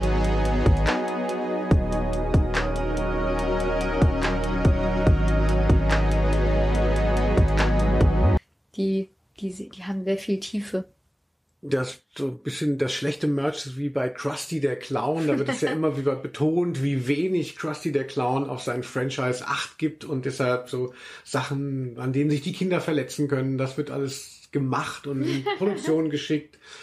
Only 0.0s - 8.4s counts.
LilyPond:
<<
  \new Staff \with { instrumentName = "Synth texture" } { \time 4/4 \key gis \minor \tempo 4 = 143 r1 | <cis' fis' dis''>1~ | <cis' fis' dis''>1 | <gis fis' b'>1~ |
<gis fis' b'>1 | }
  \new Staff \with { instrumentName = "Ambient pad" } { \time 4/4 \key gis \minor << { <b gis' dis''>1 | <cis' ais' dis''>1~ | <cis' ais' dis''>1 | <b gis' dis''>1~ |
<b gis' dis''>1 | } \\ { <fis dis'>1 | <fis dis'>1~ | <fis dis'>1~ | <fis dis'>1~ |
<fis dis'>1 | } >> }
  \new Staff \with { instrumentName = "808-style bass" } { \clef bass \time 4/4 \key gis \minor gis,,4. gis,,8 r2 | dis,,4. dis,,2~ dis,,8~ | dis,,4. dis,,4. dis,,4 | gis,,4. gis,,2~ gis,,8~ |
gis,,4. gis,,4. gis,,8 gis,16 gis,,16 | }
  \new DrumStaff \with { instrumentName = "Drums" } \drummode { \time 4/4 hh8 hh8 hh8 <hh bd>16 hh16 <hc hh>8 hh8 hh4 | <hh bd>8 hh8 hh8 <hh bd>8 <hc hh>8 hh8 hh4 | hh8 hh8 hh8 <hh bd>8 <hc hh>8 hh8 <hh bd>4 | <hh bd>8 hh8 hh8 <hh bd>8 <hc hh>8 hh8 hh4 |
hh8 hh8 hh8 <hh bd>16 hh16 <hc hh>8 hh8 <hh bd>4 | }
>>